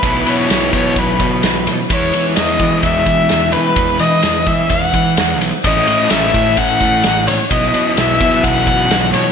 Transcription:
<<
  \new Staff \with { instrumentName = "Erhu" } { \time 4/4 \key e \major \tempo 4 = 128 b'8 cis''4 cis''8 b'4. r8 | cis''4 dis''4 e''4. b'8~ | b'8 dis''4 e''8 fis''4. r8 | dis''4 e''4 fis''4. cis''8 |
dis''4 e''4 fis''4. cis''8 | }
  \new Staff \with { instrumentName = "Distorted electric guitar" } { \clef bass \time 4/4 \key e \major <b, e fis b e'>1 | <e gis b e'>1~ | <e gis b e'>1 | <a, e a cis' e'>1 |
<b, e fis b e'>1 | }
  \new Staff \with { instrumentName = "Overdriven electric guitar" } { \clef bass \time 4/4 \key e \major <b, e fis b e'>1 | <e gis b e'>1~ | <e gis b e'>1 | <a, e a cis' e'>1 |
<b, e fis b e'>1 | }
  \new Staff \with { instrumentName = "Picked electric bass" } { \clef bass \time 4/4 \key e \major b,,8 b,8 b,,8 b,8 b,,8 b,8 b,,8 b,16 r16 | e,8 e8 e,8 e8 e,8 e8 e,8 e16 r16 | e,8 e8 e,8 e8 e,8 e8 e,8 b,,16 r16 | a,,8 a,8 a,,8 a,8 a,,8 a,8 a,,8 ais,,16 r16 |
b,,8 b,8 b,,8 b,8 b,,8 b,8 b,,8 b,16 r16 | }
  \new DrumStaff \with { instrumentName = "Drums" } \drummode { \time 4/4 <bd cymr>8 cymr8 <cymr sn>8 <bd cymr>8 <bd cymr>8 <bd cymr>8 <cymr sn>8 cymr8 | <bd cymr>8 cymr8 <cymr sn>8 <bd cymr>8 <bd cymr>8 <bd cymr>8 <cymr sn>8 cymr8 | <bd cymr>8 cymr8 <cymr sn>8 <bd cymr>8 <bd cymr>8 <bd cymr>8 <cymr sn>8 cymr8 | <bd cymr>16 sn16 cymr8 <cymr sn>8 <bd cymr>8 <bd cymr>8 <bd cymr>8 <cymr sn>8 cymr8 |
<bd cymr>16 sn16 cymr8 <cymr sn>8 <bd cymr>8 <bd cymr>8 <bd cymr>8 <cymr sn>8 cymr8 | }
>>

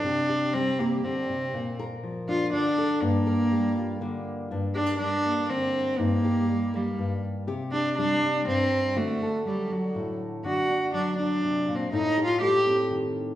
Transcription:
<<
  \new Staff \with { instrumentName = "Cello" } { \time 3/4 \key g \minor \tempo 4 = 121 d'4 c'8 bes8 c'4~ | c'8 r4 f'8 d'4 | bes2~ bes8 r8 | r8 d'8 d'4 c'4 |
bes4. g4 r8 | r8 d'8 d'4 c'4 | a4 g8 fis4 r8 | fis'4 d'8 d'8~ \tuplet 3/2 { d'4 c'8 } |
\tuplet 3/2 { ees'4 f'8 } g'4 r4 | }
  \new Staff \with { instrumentName = "Nylon-string guitar" } { \clef bass \time 3/4 \key g \minor << { r8 g'4 g'4. | r8 bes'4 d'8 r8 a'8 | r8 bes'4 f'8 bes4 | d'8 g'16 bes'8. bes4. |
ees'8 g'4 bes4. | g'8 g'4 d'4. | fis'8 a'4 d'4. | d'8 d'4 d'4. |
ees'8 g'4 c'4. | } \\ { c4 g4 d8 c8 | bes,4 f4 d4 | g,4 g4 d4 | g,4 g4 d4 |
g,4 g4 g,4 | c4 g4 g,4 | d4 fis4 a,4 | d4 fis4 c8 bes,8 |
a,4 a4 ees4 | } >> }
>>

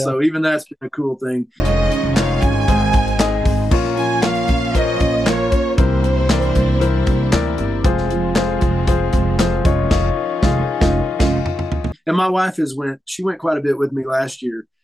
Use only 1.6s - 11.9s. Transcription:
<<
  \new Staff \with { instrumentName = "Violin section" } { \time 4/4 \key bes \minor \tempo 4 = 116 ees''4 f''8 aes''2 r8 | r8 aes''8 f''4 ees''4 des''4 | c''2. r4 | r1 |
r1 | }
  \new Staff \with { instrumentName = "Grand piano" } { \time 4/4 \key bes \minor <ees' f' des''>8. r16 <ees' f' des''>8. r16 <ees' aes' c''>8. r16 <ees' aes' ees''>8. r16 | <f' bes' des''>8. r16 <f' bes' des''>8. r16 <f' bes' c'' des''>8. r16 <f' bes' des''>8. r16 | <e' bes' c''>8. r16 <e' bes' d''>8. r16 <e' bes' c''>8. r16 <e' bes' d''>8. r16 | <f' aes' c''>8. r16 <f' aes' c''>8. r16 <f' aes' c''>8. r16 <f' aes' c''>8 <ees' f' des''>8 |
<ees' f' des''>8 r8 <ees' f' aes'>8 r16 <ees' f'>8 r16 <ees' f'>8 r4 | }
  \new Staff \with { instrumentName = "Grand piano" } { \clef bass \time 4/4 \key bes \minor r2 aes,4. r8 | bes,4. r2 r8 | c4. r2 r8 | r1 |
r1 | }
  \new Staff \with { instrumentName = "Steel-string acoustic guitar" } { \time 4/4 \key bes \minor <f, ees aes des' ees' aes'>8 <aes des' ees' aes'>8 <aes des' ees' aes'>8 <aes des' ees' aes'>8 <aes, ees aes c' ees' aes'>8 <aes c' ees' aes'>8 <aes c' ees' aes'>8 <aes c' ees' aes'>8 | <bes, f bes des' f'>8 <bes des' f'>8 <bes, f bes des' f'>8 <bes des' f'>8 <f bes des' f'>8 <bes des' f'>8 <bes, f bes des' f'>8 <bes des' f'>8 | <c e bes c' g'>8 <bes c' g'>8 <c e bes c' g'>8 <bes c' g'>8 <e bes c' g'>8 <bes c' g'>8 <c e bes c' g'>8 <bes c' g'>8 | <f, c f aes c' f'>8 <f aes c' f'>8 <f, c f aes c' f'>8 <f aes c' f'>8 <f aes c' f'>8 <f aes c' f'>8 <f, c f aes c' f'>8 <aes des' ees' f'>8 |
<f, ees aes des' ees' f'>8 r8 <f, ees aes des' ees' f'>8 r16 <aes des' ees' f'>8 r16 <aes des' ees' f'>8 r4 | }
  \new Staff \with { instrumentName = "String section" } { \clef bass \time 4/4 \key bes \minor << { <f des'>2 <aes c'>2 | <bes des'>1 | <c g d' e'>1 | <aes c'>2.~ <aes c'>8 des'8~ |
des'1 | } \\ { ees1 | f1 | r1 | f2.~ f8 ees8~ |
ees1 | } >> }
  \new Staff \with { instrumentName = "Upright bass" } { \clef bass \time 4/4 \key bes \minor f,,8 r16 f,,8. aes,,8 aes,,4. aes,,8 | bes,,4. bes,,4 bes,,4 r8 | c,4. c,4 c,8 d,8 g,,8 | f,,4. f,,4 f,,4 f,,8 |
f,,8 r8 f,,8 r16 f,,8 r16 f,,8 r4 | }
  \new DrumStaff \with { instrumentName = "Drums" } \drummode { \time 4/4 hh8 hh8 <hc hh sn>8 <hh bd>8 <hh bd>8 <hh bd>16 hh16 <hc hh sn>8 <hho bd>8 | <cymc bd>16 sn16 hh8 <hc hh sn>16 hh16 <hh bd>8 <hh bd>8 <hh bd>8 <hc hh sn>8 <hh bd>8 | <hh bd>8 hh8 <hc hh sn>16 hh16 <hh bd>8 hh8 <hh bd>8 <hc hh sn>8 hh8 | <hh bd>16 sn16 hh8 <hc hh sn>8 <hh bd>8 <hh bd>8 <hh bd>8 <hc hh sn>8 <hh bd>8 |
<cymc bd sn>4 <bd sn>8. <bd sn>16 r8 <cymc bd sn>8 toml16 toml16 tomfh16 tomfh16 | }
>>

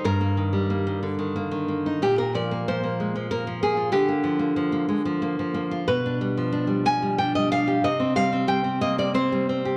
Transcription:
\new Staff \with { instrumentName = "Nylon-string guitar" } { \time 3/4 \key bes \mixolydian \tempo 4 = 92 << { bes'2. | g'16 bes'16 d''8 c''4 bes'8 aes'8 | g'2. | \key c \minor b'4. aes''8 g''16 ees''16 f''8 |
ees''8 f''8 g''8 ees''16 d''16 c''4 | } \\ { g,16 bes16 ees16 g16 bes16 ees16 d16 ees16 bes16 ees16 bes16 ees'16 | bes,16 bes16 f16 bes16 f16 bes16 aes16 f16 bes16 f16 bes16 f'16 | d16 bes16 f16 bes16 f16 bes16 aes16 f16 bes16 f16 bes16 f'16 | b,16 d'16 g16 f16 d'16 g16 f16 g16 d'16 g16 d'16 g'16 |
c16 c'16 g16 c'16 g16 c'16 bes16 g16 c'16 g16 c'16 g'16 | } >> }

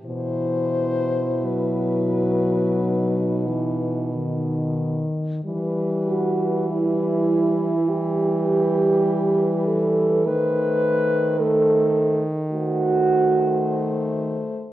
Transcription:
<<
  \new Staff \with { instrumentName = "French horn" } { \time 4/4 \key e \minor \tempo 4 = 50 c''4 b'2 r4 | b'4 b'4 b'2 | bis'4 bis'8. r16 bis'2 | }
  \new Staff \with { instrumentName = "French horn" } { \time 4/4 \key e \minor e'2 dis'4.~ dis'16 r16 | r8 fis'8 e'4 g'4. a'8 | b'4 a'8. r16 fis'4. r8 | }
  \new Staff \with { instrumentName = "French horn" } { \clef bass \time 4/4 \key e \minor e4 fis4. e8 dis4 | g4 g4 g2 | a4 a8. r16 a2 | }
  \new Staff \with { instrumentName = "French horn" } { \clef bass \time 4/4 \key e \minor b,2.~ b,8. r16 | e1 | dis2.~ dis8. r16 | }
>>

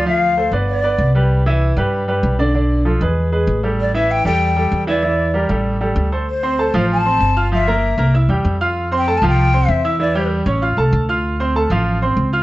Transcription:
<<
  \new Staff \with { instrumentName = "Flute" } { \time 4/4 \key d \dorian \tempo 4 = 193 f''4. r8 d''4. r8 | r1 | r1 | d''8 e''8 g''8 g''2 d''8~ |
d''4. r2 r8 | c''2 a''2 | e''2 r2 | \tuplet 3/2 { r4 g''8~ g''8 a''8 g''8~ } g''4 e''4 |
d''4 r2. | r1 | }
  \new Staff \with { instrumentName = "Grand piano" } { \time 4/4 \key d \dorian <f f' f''>4 <a a' c''>8 <b b' d''>4 <b b' d''>4 <g g' b'>8~ | <g g' b'>8 <e e' e''>4 <g g' b'>4 <g g' b'>4 <d d' d''>8 | <d d' d''>4 <f f' a'>8 <gis gis' b'>4 <gis gis' b'>4 <g g' a'>8~ | <g g' a'>8 <e e' e''>4 <g g' a'>4 <g g' a'>4 <e e' e''>8 |
<e e' e''>4 <g g' bes'>8 <g g' a'>4 <g g' a'>4 <a a' c''>8 | r8 <c' c'' c'''>8 <a a' a''>8 <f f' f''>4 <c' c'' c'''>4 <f' f'' f'''>8 | <f f' f''>8 <bes bes' bes''>4 <bes bes' bes''>8 <e' e'' e'''>8 <g g' g''>4 <f' f'' f'''>8~ | <f' f'' f'''>8 <c' c'' c'''>8 <a a' a''>8 <f f' f''>4 <c' c'' c'''>4 <e' e'' e'''>8 |
<e e' e''>8 <g g' g''>4 <cis' cis'' cis'''>8 <f' f'' f'''>8 <a a' a''>4 <f' f'' f'''>8~ | <f' f'' f'''>8 <c' c'' c'''>8 <a a' a''>8 <f f' f''>4 <c' c'' c'''>4 <f' f'' f'''>8 | }
  \new Staff \with { instrumentName = "Upright bass" } { \clef bass \time 4/4 \key d \dorian d,4. g,,4. c,4~ | c,4. g,4. b,,4~ | b,,4. e,4. a,,4~ | a,,4. e,4. e,4~ |
e,4. a,,4. d,4~ | d,4. a,,4. g,,4~ | g,,4. c,4 e,8 f,4~ | f,4. c,4. e,4~ |
e,4. a,,4 c,8 d,4~ | d,4. a,,4. cis,4 | }
>>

